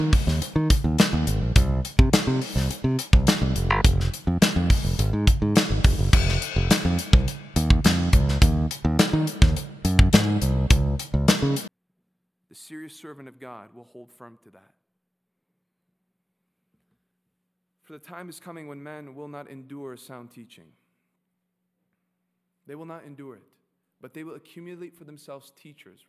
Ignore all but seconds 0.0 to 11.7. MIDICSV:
0, 0, Header, 1, 4, 480
1, 0, Start_track
1, 0, Tempo, 571810
1, 1308, Time_signature, 4, 2, 24, 8
1, 9803, End_track
2, 0, Start_track
2, 0, Title_t, "Fingered electric bass"
2, 0, Program_c, 0, 33
2, 0, Note_on_c, 0, 51, 78
2, 87, Note_off_c, 0, 51, 0
2, 227, Note_on_c, 0, 39, 80
2, 325, Note_off_c, 0, 39, 0
2, 467, Note_on_c, 0, 51, 87
2, 565, Note_off_c, 0, 51, 0
2, 707, Note_on_c, 0, 39, 83
2, 805, Note_off_c, 0, 39, 0
2, 949, Note_on_c, 0, 39, 73
2, 1046, Note_off_c, 0, 39, 0
2, 1068, Note_on_c, 0, 32, 86
2, 1165, Note_off_c, 0, 32, 0
2, 1187, Note_on_c, 0, 34, 72
2, 1285, Note_off_c, 0, 34, 0
2, 1309, Note_on_c, 0, 36, 107
2, 1504, Note_off_c, 0, 36, 0
2, 1670, Note_on_c, 0, 48, 89
2, 1766, Note_off_c, 0, 48, 0
2, 1907, Note_on_c, 0, 48, 79
2, 2005, Note_off_c, 0, 48, 0
2, 2146, Note_on_c, 0, 36, 82
2, 2244, Note_off_c, 0, 36, 0
2, 2385, Note_on_c, 0, 48, 93
2, 2484, Note_off_c, 0, 48, 0
2, 2628, Note_on_c, 0, 36, 66
2, 2725, Note_off_c, 0, 36, 0
2, 2867, Note_on_c, 0, 36, 77
2, 2965, Note_off_c, 0, 36, 0
2, 2986, Note_on_c, 0, 29, 78
2, 3106, Note_off_c, 0, 29, 0
2, 3106, Note_on_c, 0, 31, 85
2, 3204, Note_off_c, 0, 31, 0
2, 3229, Note_on_c, 0, 29, 88
2, 3423, Note_off_c, 0, 29, 0
2, 3586, Note_on_c, 0, 41, 80
2, 3684, Note_off_c, 0, 41, 0
2, 3828, Note_on_c, 0, 41, 84
2, 3925, Note_off_c, 0, 41, 0
2, 4067, Note_on_c, 0, 29, 72
2, 4165, Note_off_c, 0, 29, 0
2, 4187, Note_on_c, 0, 32, 87
2, 4285, Note_off_c, 0, 32, 0
2, 4307, Note_on_c, 0, 44, 87
2, 4405, Note_off_c, 0, 44, 0
2, 4549, Note_on_c, 0, 44, 81
2, 4646, Note_off_c, 0, 44, 0
2, 4787, Note_on_c, 0, 32, 70
2, 4885, Note_off_c, 0, 32, 0
2, 4906, Note_on_c, 0, 29, 70
2, 5004, Note_off_c, 0, 29, 0
2, 5027, Note_on_c, 0, 30, 79
2, 5125, Note_off_c, 0, 30, 0
2, 5147, Note_on_c, 0, 29, 86
2, 5342, Note_off_c, 0, 29, 0
2, 5508, Note_on_c, 0, 29, 93
2, 5606, Note_off_c, 0, 29, 0
2, 5748, Note_on_c, 0, 41, 91
2, 5846, Note_off_c, 0, 41, 0
2, 5987, Note_on_c, 0, 36, 86
2, 6085, Note_off_c, 0, 36, 0
2, 6348, Note_on_c, 0, 39, 89
2, 6543, Note_off_c, 0, 39, 0
2, 6588, Note_on_c, 0, 41, 85
2, 6782, Note_off_c, 0, 41, 0
2, 6827, Note_on_c, 0, 37, 82
2, 7022, Note_off_c, 0, 37, 0
2, 7068, Note_on_c, 0, 39, 97
2, 7262, Note_off_c, 0, 39, 0
2, 7426, Note_on_c, 0, 39, 90
2, 7524, Note_off_c, 0, 39, 0
2, 7666, Note_on_c, 0, 51, 97
2, 7764, Note_off_c, 0, 51, 0
2, 7907, Note_on_c, 0, 39, 77
2, 8004, Note_off_c, 0, 39, 0
2, 8265, Note_on_c, 0, 42, 82
2, 8461, Note_off_c, 0, 42, 0
2, 8507, Note_on_c, 0, 44, 89
2, 8702, Note_off_c, 0, 44, 0
2, 8746, Note_on_c, 0, 36, 79
2, 8941, Note_off_c, 0, 36, 0
2, 8987, Note_on_c, 0, 37, 98
2, 9182, Note_off_c, 0, 37, 0
2, 9349, Note_on_c, 0, 37, 88
2, 9446, Note_off_c, 0, 37, 0
2, 9590, Note_on_c, 0, 49, 78
2, 9686, Note_off_c, 0, 49, 0
2, 9803, End_track
3, 0, Start_track
3, 0, Title_t, "Muted fingered electric bass strokes"
3, 348, Note_on_c, 9, 29, 44
3, 432, Note_off_c, 9, 29, 0
3, 1788, Note_on_c, 9, 29, 46
3, 1872, Note_off_c, 9, 29, 0
3, 2266, Note_on_c, 9, 29, 48
3, 2350, Note_off_c, 9, 29, 0
3, 3706, Note_on_c, 9, 29, 44
3, 3790, Note_off_c, 9, 29, 0
3, 7547, Note_on_c, 9, 29, 47
3, 7631, Note_off_c, 9, 29, 0
3, 9803, End_track
4, 0, Start_track
4, 0, Title_t, "Drums"
4, 107, Note_on_c, 9, 46, 74
4, 108, Note_on_c, 9, 36, 78
4, 191, Note_off_c, 9, 46, 0
4, 192, Note_off_c, 9, 36, 0
4, 235, Note_on_c, 9, 38, 38
4, 319, Note_off_c, 9, 38, 0
4, 351, Note_on_c, 9, 42, 75
4, 435, Note_off_c, 9, 42, 0
4, 589, Note_on_c, 9, 36, 74
4, 590, Note_on_c, 9, 42, 76
4, 673, Note_off_c, 9, 36, 0
4, 674, Note_off_c, 9, 42, 0
4, 827, Note_on_c, 9, 42, 79
4, 837, Note_on_c, 9, 38, 117
4, 911, Note_off_c, 9, 42, 0
4, 921, Note_off_c, 9, 38, 0
4, 1067, Note_on_c, 9, 42, 60
4, 1151, Note_off_c, 9, 42, 0
4, 1307, Note_on_c, 9, 42, 75
4, 1309, Note_on_c, 9, 36, 92
4, 1391, Note_off_c, 9, 42, 0
4, 1393, Note_off_c, 9, 36, 0
4, 1552, Note_on_c, 9, 42, 74
4, 1636, Note_off_c, 9, 42, 0
4, 1670, Note_on_c, 9, 36, 90
4, 1754, Note_off_c, 9, 36, 0
4, 1790, Note_on_c, 9, 42, 94
4, 1793, Note_on_c, 9, 38, 104
4, 1874, Note_off_c, 9, 42, 0
4, 1877, Note_off_c, 9, 38, 0
4, 2027, Note_on_c, 9, 46, 72
4, 2111, Note_off_c, 9, 46, 0
4, 2156, Note_on_c, 9, 38, 38
4, 2240, Note_off_c, 9, 38, 0
4, 2271, Note_on_c, 9, 42, 71
4, 2355, Note_off_c, 9, 42, 0
4, 2508, Note_on_c, 9, 42, 78
4, 2592, Note_off_c, 9, 42, 0
4, 2628, Note_on_c, 9, 36, 83
4, 2712, Note_off_c, 9, 36, 0
4, 2745, Note_on_c, 9, 42, 78
4, 2755, Note_on_c, 9, 38, 102
4, 2829, Note_off_c, 9, 42, 0
4, 2839, Note_off_c, 9, 38, 0
4, 2986, Note_on_c, 9, 42, 55
4, 3070, Note_off_c, 9, 42, 0
4, 3227, Note_on_c, 9, 42, 81
4, 3228, Note_on_c, 9, 36, 90
4, 3311, Note_off_c, 9, 42, 0
4, 3312, Note_off_c, 9, 36, 0
4, 3358, Note_on_c, 9, 38, 29
4, 3441, Note_off_c, 9, 38, 0
4, 3472, Note_on_c, 9, 42, 62
4, 3556, Note_off_c, 9, 42, 0
4, 3709, Note_on_c, 9, 42, 91
4, 3712, Note_on_c, 9, 38, 106
4, 3793, Note_off_c, 9, 42, 0
4, 3796, Note_off_c, 9, 38, 0
4, 3945, Note_on_c, 9, 46, 72
4, 3946, Note_on_c, 9, 36, 73
4, 4029, Note_off_c, 9, 46, 0
4, 4030, Note_off_c, 9, 36, 0
4, 4190, Note_on_c, 9, 42, 74
4, 4274, Note_off_c, 9, 42, 0
4, 4427, Note_on_c, 9, 36, 77
4, 4427, Note_on_c, 9, 42, 71
4, 4511, Note_off_c, 9, 36, 0
4, 4511, Note_off_c, 9, 42, 0
4, 4664, Note_on_c, 9, 42, 78
4, 4674, Note_on_c, 9, 38, 108
4, 4748, Note_off_c, 9, 42, 0
4, 4758, Note_off_c, 9, 38, 0
4, 4902, Note_on_c, 9, 46, 55
4, 4907, Note_on_c, 9, 36, 79
4, 4986, Note_off_c, 9, 46, 0
4, 4991, Note_off_c, 9, 36, 0
4, 5147, Note_on_c, 9, 36, 92
4, 5147, Note_on_c, 9, 49, 83
4, 5231, Note_off_c, 9, 36, 0
4, 5231, Note_off_c, 9, 49, 0
4, 5275, Note_on_c, 9, 38, 29
4, 5359, Note_off_c, 9, 38, 0
4, 5388, Note_on_c, 9, 42, 69
4, 5472, Note_off_c, 9, 42, 0
4, 5629, Note_on_c, 9, 42, 89
4, 5632, Note_on_c, 9, 38, 100
4, 5713, Note_off_c, 9, 42, 0
4, 5716, Note_off_c, 9, 38, 0
4, 5864, Note_on_c, 9, 42, 66
4, 5948, Note_off_c, 9, 42, 0
4, 5987, Note_on_c, 9, 36, 86
4, 6071, Note_off_c, 9, 36, 0
4, 6110, Note_on_c, 9, 42, 67
4, 6194, Note_off_c, 9, 42, 0
4, 6348, Note_on_c, 9, 42, 75
4, 6431, Note_off_c, 9, 42, 0
4, 6467, Note_on_c, 9, 36, 89
4, 6551, Note_off_c, 9, 36, 0
4, 6585, Note_on_c, 9, 42, 83
4, 6595, Note_on_c, 9, 38, 109
4, 6669, Note_off_c, 9, 42, 0
4, 6679, Note_off_c, 9, 38, 0
4, 6824, Note_on_c, 9, 42, 59
4, 6826, Note_on_c, 9, 36, 76
4, 6907, Note_off_c, 9, 42, 0
4, 6910, Note_off_c, 9, 36, 0
4, 6954, Note_on_c, 9, 38, 30
4, 7038, Note_off_c, 9, 38, 0
4, 7066, Note_on_c, 9, 36, 99
4, 7067, Note_on_c, 9, 42, 82
4, 7150, Note_off_c, 9, 36, 0
4, 7151, Note_off_c, 9, 42, 0
4, 7311, Note_on_c, 9, 42, 78
4, 7394, Note_off_c, 9, 42, 0
4, 7547, Note_on_c, 9, 42, 96
4, 7550, Note_on_c, 9, 38, 118
4, 7631, Note_off_c, 9, 42, 0
4, 7634, Note_off_c, 9, 38, 0
4, 7784, Note_on_c, 9, 42, 61
4, 7867, Note_off_c, 9, 42, 0
4, 7907, Note_on_c, 9, 36, 96
4, 7909, Note_on_c, 9, 38, 40
4, 7991, Note_off_c, 9, 36, 0
4, 7993, Note_off_c, 9, 38, 0
4, 8029, Note_on_c, 9, 42, 68
4, 8113, Note_off_c, 9, 42, 0
4, 8266, Note_on_c, 9, 42, 83
4, 8350, Note_off_c, 9, 42, 0
4, 8386, Note_on_c, 9, 36, 86
4, 8470, Note_off_c, 9, 36, 0
4, 8502, Note_on_c, 9, 42, 83
4, 8512, Note_on_c, 9, 38, 117
4, 8586, Note_off_c, 9, 42, 0
4, 8596, Note_off_c, 9, 38, 0
4, 8743, Note_on_c, 9, 42, 56
4, 8827, Note_off_c, 9, 42, 0
4, 8985, Note_on_c, 9, 42, 88
4, 8987, Note_on_c, 9, 36, 108
4, 9069, Note_off_c, 9, 42, 0
4, 9071, Note_off_c, 9, 36, 0
4, 9229, Note_on_c, 9, 42, 77
4, 9313, Note_off_c, 9, 42, 0
4, 9470, Note_on_c, 9, 42, 92
4, 9472, Note_on_c, 9, 38, 124
4, 9554, Note_off_c, 9, 42, 0
4, 9556, Note_off_c, 9, 38, 0
4, 9707, Note_on_c, 9, 42, 69
4, 9791, Note_off_c, 9, 42, 0
4, 9803, End_track
0, 0, End_of_file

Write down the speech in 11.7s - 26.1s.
The serious servant of God will hold firm to that. For the time is coming when men will not endure sound teaching. They will not endure it, but they will accumulate for themselves teachers,